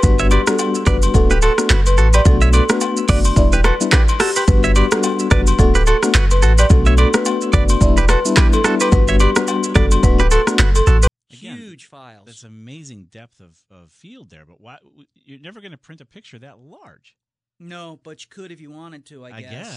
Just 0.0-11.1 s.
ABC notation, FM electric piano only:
X:1
M:4/4
L:1/16
Q:"Swing 16ths" 1/4=108
K:D
V:1 name="FM electric piano"
[G,B,DF]3 [G,B,DF]3 [G,B,DF]2 [A,B,DF] z2 [A,B,DF] z4 | [A,B,DF]3 [A,B,DF]3 [A,B,DF]2 [G,B,DE] z2 [G,B,DE] z4 | [G,B,DF]3 [G,B,DF]3 [G,B,DF]2 [A,B,DF] z2 [A,B,DF] z4 | [A,B,DF]3 [A,B,DF]3 [A,B,DF]2 [G,B,DE] z2 [G,B,DE]3 [G,B,DE]2 |
[G,B,DF]3 [G,B,DF]3 [G,B,DF]2 [A,B,DF] z2 [A,B,DF] z4 |]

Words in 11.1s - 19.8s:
Again, Huge files. That's amazing depth of, of field there. But why? You're never going to print a picture that large. No, but you could if you wanted to, I I guess.